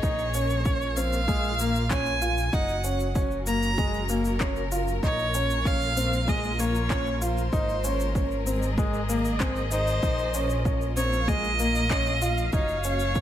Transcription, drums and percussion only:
0.03 kick loud
0.03 shaker soft
0.19 shaker soft
0.34 shaker medium
0.50 shaker soft
0.65 kick loud
0.65 shaker soft
0.81 shaker soft
0.97 shaker medium
1.13 shaker soft
1.28 kick loud
1.28 shaker soft
1.44 shaker soft
1.59 shaker medium
1.75 shaker soft
1.90 kick loud
1.90 clap medium
1.90 shaker soft
2.06 shaker soft
2.22 shaker medium
2.37 shaker soft
2.53 kick loud
2.53 shaker soft
2.68 shaker soft
2.84 shaker medium
3.00 shaker soft
3.15 kick loud
3.15 shaker soft
3.31 shaker soft
3.47 shaker medium
3.63 shaker soft
3.78 kick loud
3.78 shaker soft
3.93 shaker soft
4.09 shaker medium
4.25 shaker soft
4.40 kick loud
4.40 clap medium
4.40 shaker soft
4.56 shaker soft
4.72 shaker medium
4.88 shaker soft
5.03 kick loud
5.03 shaker soft
5.19 shaker soft
5.34 shaker medium
5.50 shaker soft
5.65 kick loud
5.65 shaker soft
5.82 shaker soft
5.97 shaker medium
6.13 shaker soft
6.28 kick loud
6.28 shaker soft
6.44 shaker soft
6.59 shaker medium
6.75 shaker soft
6.90 kick loud
6.90 clap medium
6.90 shaker soft
7.06 shaker soft
7.22 shaker medium
7.38 shaker soft
7.53 kick loud
7.53 shaker soft
7.69 shaker soft
7.84 shaker medium
8.00 shaker soft
8.15 kick loud
8.15 shaker soft
8.31 shaker soft
8.47 shaker medium
8.63 shaker soft
8.78 kick loud
8.78 shaker soft
8.94 shaker soft
9.09 shaker medium
9.25 shaker soft
9.40 kick loud
9.40 clap medium
9.40 shaker soft
9.56 shaker soft
9.71 shaker medium
9.87 shaker soft
10.03 kick loud
10.03 shaker soft
10.19 shaker soft
10.34 shaker medium
10.50 shaker soft
10.65 kick loud
10.65 shaker soft
10.81 shaker soft
10.97 shaker medium
11.13 shaker soft
11.28 kick loud
11.28 shaker soft
11.44 shaker soft
11.59 shaker medium
11.75 shaker soft
11.90 kick medium
11.90 clap medium
11.90 shaker soft
12.06 shaker soft
12.22 shaker medium
12.37 shaker soft
12.53 kick loud
12.53 shaker soft
12.68 shaker soft
12.84 shaker medium
12.99 shaker soft
13.15 kick loud
13.15 shaker soft

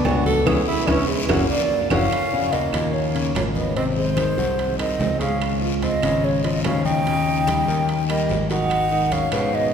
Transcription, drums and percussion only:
0.05 high conga soft
0.05 low timbale medium
0.05 low agogo loud
0.05 short guiro medium
0.05 claves medium
0.26 high conga medium
0.26 short guiro medium
0.47 high conga loud
0.47 high timbale loud
0.47 long guiro loud
0.47 claves loud
0.87 high conga loud
0.87 high timbale loud
0.87 long guiro loud
0.87 claves loud
1.29 high conga loud
1.29 high timbale loud
1.29 long guiro loud
1.29 claves loud
1.90 high conga loud
1.90 high timbale loud
1.90 long guiro loud
1.90 claves loud
2.11 high conga soft
2.11 high timbale medium
2.11 long guiro medium
2.11 claves medium
2.32 high conga soft
2.53 high conga medium
2.53 high timbale medium
2.53 low timbale medium
2.53 short guiro medium
2.73 high conga soft
2.73 high timbale medium
2.73 short guiro medium
2.73 claves medium
2.94 high conga soft
2.94 long guiro medium
3.14 high conga soft
3.14 high timbale medium
3.35 high conga medium
3.35 high timbale medium
3.35 low timbale medium
3.35 short guiro medium
3.35 claves medium
3.55 high conga medium
3.55 short guiro medium
3.76 high conga soft
3.76 high timbale medium
3.76 long guiro medium
3.97 high conga soft
4.17 high conga medium
4.17 high timbale medium
4.17 low timbale medium
4.17 short guiro medium
4.17 claves medium
4.38 high conga soft
4.38 short guiro medium
4.59 high conga soft
4.59 high timbale medium
4.59 long guiro medium
4.79 high conga soft
4.79 high timbale medium
4.79 claves medium
5.00 high conga medium
5.00 low timbale medium
5.00 short guiro medium
5.21 high conga soft
5.21 high timbale medium
5.21 short guiro medium
5.41 high conga soft
5.41 high timbale medium
5.41 long guiro medium
5.41 claves medium
5.62 high conga soft
5.82 high conga medium
5.82 high timbale medium
5.82 low timbale medium
5.82 short guiro medium
6.03 high conga soft
6.03 high timbale medium
6.03 short guiro medium
6.03 claves medium
6.24 high conga soft
6.24 long guiro medium
6.44 high conga soft
6.44 high timbale medium
6.64 high conga medium
6.64 high timbale medium
6.64 low timbale medium
6.64 short guiro medium
6.64 claves medium
6.85 high conga medium
6.85 short guiro medium
7.06 high conga soft
7.06 high timbale medium
7.06 long guiro medium
7.27 high conga soft
7.47 high conga medium
7.47 high timbale medium
7.47 low timbale medium
7.47 short guiro medium
7.47 claves medium
7.68 high conga soft
7.68 short guiro medium
7.88 high conga soft
7.88 high timbale medium
7.88 long guiro medium
8.09 high conga soft
8.09 high timbale medium
8.09 claves medium
8.29 high conga medium
8.29 low timbale medium
8.29 short guiro medium
8.50 high conga soft
8.50 high timbale medium
8.50 short guiro medium
8.70 high conga soft
8.70 high timbale medium
8.70 long guiro medium
8.70 claves medium
8.91 high conga soft
9.12 high conga medium
9.12 high timbale medium
9.12 low timbale medium
9.12 short guiro medium
9.32 high conga soft
9.32 high timbale medium
9.32 short guiro medium
9.32 claves medium
9.53 high conga soft
9.53 long guiro medium

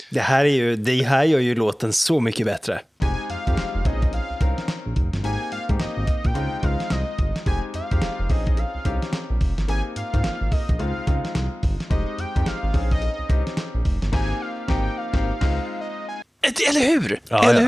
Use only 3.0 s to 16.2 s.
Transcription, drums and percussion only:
3.02 kick medium
3.02 closed hi-hat medium
3.30 closed hi-hat medium
3.47 kick medium
3.47 closed hi-hat medium
3.57 snare loud
3.57 closed hi-hat medium
3.85 kick loud
3.85 closed hi-hat medium
4.02 kick loud
4.02 closed hi-hat medium
4.13 closed hi-hat medium
4.41 kick loud
4.41 closed hi-hat medium
4.58 snare medium
4.58 closed hi-hat medium
4.68 snare loud
4.68 closed hi-hat medium
4.96 kick loud
4.96 closed hi-hat medium
5.13 snare medium
5.13 closed hi-hat soft
5.24 closed hi-hat medium
5.52 closed hi-hat medium
5.69 kick medium
5.69 closed hi-hat medium
5.80 snare loud
5.80 closed hi-hat medium
6.07 kick loud
6.07 closed hi-hat medium
6.24 kick loud
6.24 closed hi-hat soft
6.35 closed hi-hat medium
6.63 kick medium
6.63 closed hi-hat medium
6.80 snare medium
6.80 closed hi-hat medium
6.90 snare loud
6.90 closed hi-hat medium
7.18 kick loud
7.18 closed hi-hat medium
7.36 snare medium
7.36 closed hi-hat medium
7.46 kick loud
7.46 closed hi-hat medium
7.46 cowbell medium
7.74 closed hi-hat medium
7.91 kick medium
7.91 closed hi-hat medium
8.02 snare loud
8.02 closed hi-hat medium
8.02 cowbell medium
8.29 kick loud
8.29 open hi-hat medium
8.29 cowbell medium
8.47 kick medium
8.47 closed hi-hat medium
8.57 closed hi-hat medium
8.57 cowbell medium
8.85 kick medium
8.85 closed hi-hat medium
8.85 cowbell medium
9.02 snare medium
9.02 closed hi-hat medium
9.13 snare loud
9.13 closed hi-hat medium
9.13 cowbell medium
9.41 kick medium
9.41 open hi-hat medium
9.58 snare medium
9.58 closed hi-hat soft
9.68 closed hi-hat medium
9.68 cowbell medium
9.96 closed hi-hat medium
10.14 kick medium
10.14 closed hi-hat medium
10.24 snare loud
10.24 closed hi-hat medium
10.24 cowbell medium
10.51 kick loud
10.51 open hi-hat medium
10.51 cowbell medium
10.69 kick loud
10.69 closed hi-hat medium
10.79 closed hi-hat medium
10.79 cowbell medium
11.07 kick medium
11.07 closed hi-hat medium
11.07 cowbell medium
11.25 snare medium
11.25 closed hi-hat medium
11.35 snare loud
11.35 closed hi-hat medium
11.35 cowbell medium
11.63 kick medium
11.63 open hi-hat medium
11.80 snare medium
11.80 closed hi-hat medium
11.91 kick loud
11.91 closed hi-hat medium
11.91 cowbell medium
12.19 closed hi-hat medium
12.36 kick medium
12.36 closed hi-hat medium
12.46 snare loud
12.46 closed hi-hat medium
12.46 cowbell medium
12.74 kick loud
12.74 open hi-hat medium
12.74 cowbell medium
12.91 kick loud
12.91 closed hi-hat soft
13.02 closed hi-hat medium
13.02 cowbell medium
13.30 kick loud
13.30 closed hi-hat medium
13.30 cowbell medium
13.47 snare medium
13.47 closed hi-hat soft
13.57 snare loud
13.57 closed hi-hat medium
13.57 cowbell medium
13.85 kick medium
13.85 open hi-hat medium
14.02 snare medium
14.02 closed hi-hat medium
14.13 kick loud
14.13 snare loud
14.13 crash medium
14.68 kick loud
14.68 snare loud
15.14 kick loud
15.14 snare loud
15.41 kick loud
15.41 snare loud
15.41 crash medium

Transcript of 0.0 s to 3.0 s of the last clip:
Det här, är ju, det här gör ju låten så mycket bättre.